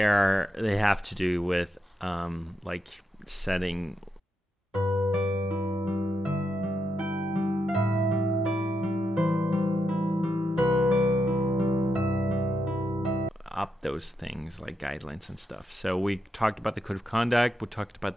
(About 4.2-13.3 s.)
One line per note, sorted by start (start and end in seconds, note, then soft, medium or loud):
4.74 7.76 G2 soft
4.74 7.76 B4 medium
5.13 5.86 G3 soft
5.13 7.77 D5 medium
5.50 6.98 E4 soft
5.87 6.62 G3 soft
6.25 7.77 D3 soft
6.25 7.73 E5 medium
6.63 7.34 G3 soft
6.99 8.44 E4 soft
6.99 10.89 G5 medium
7.35 8.10 G3 soft
7.68 7.79 F5 soft
7.74 10.60 A2 medium
7.74 11.64 E5 medium
8.11 8.82 G3 soft
8.45 9.88 E4 soft
8.45 9.65 D5 medium
8.83 9.51 G3 soft
9.16 10.59 E3 soft
9.16 13.07 C5 medium
9.52 10.22 G3 soft
9.89 11.26 E4 soft
10.23 10.90 G3 soft
10.57 13.29 C2 medium
10.57 13.29 B4 medium
10.90 11.58 G3 soft
10.90 12.71 D5 medium
11.27 12.66 E4 soft
11.59 12.30 G3 soft
11.95 13.29 G2 soft
11.95 13.04 E5 medium
12.31 13.03 G3 soft
12.67 13.29 E4 soft
13.05 13.29 G3 soft
13.05 13.29 E5 medium